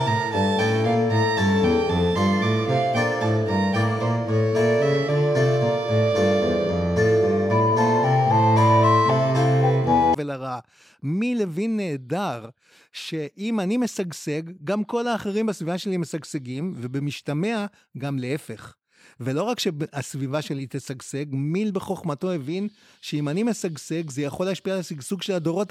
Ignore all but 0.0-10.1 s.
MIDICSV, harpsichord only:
0, 0, Header, 1, 2, 480
1, 0, Start_track
1, 0, Key_signature, -1, "minor"
1, 0, Tempo, 525394
1, 1736, Time_signature, 12, 3, 24, 8
1, 2698, Tempo, 531915
1, 9189, End_track
2, 0, Start_track
2, 0, Title_t, "Harpsichord"
2, 0, Program_c, 0, 6
2, 0, Note_on_c, 0, 64, 38
2, 0, Note_on_c, 0, 70, 43
2, 67, Note_on_c, 0, 45, 47
2, 166, Note_off_c, 0, 64, 0
2, 169, Note_off_c, 0, 70, 0
2, 278, Note_off_c, 0, 45, 0
2, 301, Note_on_c, 0, 43, 46
2, 514, Note_off_c, 0, 43, 0
2, 536, Note_on_c, 0, 61, 36
2, 541, Note_on_c, 0, 45, 46
2, 542, Note_on_c, 0, 64, 34
2, 547, Note_on_c, 0, 69, 40
2, 709, Note_off_c, 0, 61, 0
2, 755, Note_off_c, 0, 45, 0
2, 772, Note_on_c, 0, 46, 45
2, 990, Note_off_c, 0, 46, 0
2, 1008, Note_on_c, 0, 45, 44
2, 1058, Note_off_c, 0, 64, 0
2, 1062, Note_off_c, 0, 69, 0
2, 1228, Note_off_c, 0, 45, 0
2, 1250, Note_on_c, 0, 61, 33
2, 1254, Note_on_c, 0, 43, 42
2, 1254, Note_on_c, 0, 64, 35
2, 1260, Note_on_c, 0, 69, 36
2, 1471, Note_off_c, 0, 43, 0
2, 1494, Note_on_c, 0, 40, 44
2, 1598, Note_off_c, 0, 61, 0
2, 1600, Note_off_c, 0, 64, 0
2, 1604, Note_off_c, 0, 69, 0
2, 1711, Note_off_c, 0, 40, 0
2, 1733, Note_on_c, 0, 41, 45
2, 1951, Note_off_c, 0, 41, 0
2, 1974, Note_on_c, 0, 43, 41
2, 1975, Note_on_c, 0, 62, 33
2, 1979, Note_on_c, 0, 65, 34
2, 1982, Note_on_c, 0, 69, 37
2, 2192, Note_off_c, 0, 43, 0
2, 2218, Note_on_c, 0, 45, 41
2, 2433, Note_off_c, 0, 45, 0
2, 2461, Note_on_c, 0, 48, 40
2, 2495, Note_off_c, 0, 62, 0
2, 2497, Note_off_c, 0, 65, 0
2, 2499, Note_off_c, 0, 69, 0
2, 2675, Note_off_c, 0, 48, 0
2, 2702, Note_on_c, 0, 46, 44
2, 2704, Note_on_c, 0, 62, 38
2, 2709, Note_on_c, 0, 65, 36
2, 2711, Note_on_c, 0, 69, 38
2, 2915, Note_off_c, 0, 46, 0
2, 2937, Note_on_c, 0, 45, 42
2, 3046, Note_off_c, 0, 62, 0
2, 3050, Note_off_c, 0, 65, 0
2, 3051, Note_off_c, 0, 69, 0
2, 3153, Note_off_c, 0, 45, 0
2, 3179, Note_on_c, 0, 43, 42
2, 3395, Note_off_c, 0, 43, 0
2, 3416, Note_on_c, 0, 45, 40
2, 3417, Note_on_c, 0, 58, 30
2, 3419, Note_on_c, 0, 64, 32
2, 3422, Note_on_c, 0, 74, 35
2, 3633, Note_off_c, 0, 45, 0
2, 3653, Note_on_c, 0, 46, 41
2, 3763, Note_off_c, 0, 58, 0
2, 3764, Note_off_c, 0, 64, 0
2, 3767, Note_off_c, 0, 74, 0
2, 3872, Note_off_c, 0, 46, 0
2, 3902, Note_on_c, 0, 45, 37
2, 4118, Note_off_c, 0, 45, 0
2, 4139, Note_on_c, 0, 57, 33
2, 4142, Note_on_c, 0, 46, 39
2, 4148, Note_on_c, 0, 64, 31
2, 4150, Note_on_c, 0, 69, 32
2, 4358, Note_off_c, 0, 46, 0
2, 4382, Note_on_c, 0, 49, 40
2, 4488, Note_off_c, 0, 57, 0
2, 4493, Note_off_c, 0, 64, 0
2, 4494, Note_off_c, 0, 69, 0
2, 4600, Note_off_c, 0, 49, 0
2, 4628, Note_on_c, 0, 50, 41
2, 4843, Note_off_c, 0, 50, 0
2, 4862, Note_on_c, 0, 48, 41
2, 4863, Note_on_c, 0, 57, 30
2, 4864, Note_on_c, 0, 65, 30
2, 4869, Note_on_c, 0, 69, 34
2, 5038, Note_off_c, 0, 57, 0
2, 5082, Note_off_c, 0, 48, 0
2, 5099, Note_on_c, 0, 46, 38
2, 5321, Note_off_c, 0, 46, 0
2, 5345, Note_on_c, 0, 45, 38
2, 5386, Note_off_c, 0, 65, 0
2, 5389, Note_off_c, 0, 69, 0
2, 5564, Note_off_c, 0, 45, 0
2, 5585, Note_on_c, 0, 43, 38
2, 5585, Note_on_c, 0, 57, 32
2, 5590, Note_on_c, 0, 65, 33
2, 5595, Note_on_c, 0, 69, 36
2, 5760, Note_off_c, 0, 57, 0
2, 5803, Note_off_c, 0, 43, 0
2, 5826, Note_on_c, 0, 40, 40
2, 5936, Note_off_c, 0, 65, 0
2, 5940, Note_off_c, 0, 69, 0
2, 6045, Note_off_c, 0, 40, 0
2, 6071, Note_on_c, 0, 41, 39
2, 6289, Note_off_c, 0, 41, 0
2, 6315, Note_on_c, 0, 45, 41
2, 6318, Note_on_c, 0, 57, 29
2, 6321, Note_on_c, 0, 65, 30
2, 6322, Note_on_c, 0, 69, 31
2, 6490, Note_off_c, 0, 57, 0
2, 6532, Note_off_c, 0, 45, 0
2, 6557, Note_on_c, 0, 43, 36
2, 6773, Note_off_c, 0, 43, 0
2, 6803, Note_on_c, 0, 45, 38
2, 6839, Note_off_c, 0, 65, 0
2, 6839, Note_off_c, 0, 69, 0
2, 7016, Note_off_c, 0, 45, 0
2, 7041, Note_on_c, 0, 57, 29
2, 7043, Note_on_c, 0, 46, 35
2, 7044, Note_on_c, 0, 65, 31
2, 7048, Note_on_c, 0, 69, 32
2, 7212, Note_off_c, 0, 57, 0
2, 7255, Note_off_c, 0, 46, 0
2, 7282, Note_on_c, 0, 48, 38
2, 7386, Note_off_c, 0, 65, 0
2, 7388, Note_off_c, 0, 69, 0
2, 7494, Note_off_c, 0, 48, 0
2, 7525, Note_on_c, 0, 45, 46
2, 7760, Note_on_c, 0, 57, 41
2, 7764, Note_on_c, 0, 64, 41
2, 7768, Note_on_c, 0, 72, 41
2, 8199, Note_off_c, 0, 45, 0
2, 8233, Note_on_c, 0, 48, 48
2, 8272, Note_off_c, 0, 57, 0
2, 8274, Note_off_c, 0, 64, 0
2, 8277, Note_off_c, 0, 72, 0
2, 8470, Note_on_c, 0, 57, 43
2, 8471, Note_on_c, 0, 64, 40
2, 8478, Note_on_c, 0, 72, 44
2, 8810, Note_off_c, 0, 57, 0
2, 8811, Note_off_c, 0, 64, 0
2, 8815, Note_off_c, 0, 72, 0
2, 8907, Note_off_c, 0, 48, 0
2, 8942, Note_on_c, 0, 40, 55
2, 9189, Note_off_c, 0, 40, 0
2, 9189, End_track
0, 0, End_of_file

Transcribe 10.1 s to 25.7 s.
ולרע. מי לוין נהדר, שאם אני משגשג, גם כל האחרים בסביבה שלי משגשגים, ובמשתמע גם להפך. ולא רק שהסביבה שלי תשגשג, מיל בחוכמתו הבין שאם אני משגשג זה יכול להשפיע על השגשוג של הדורות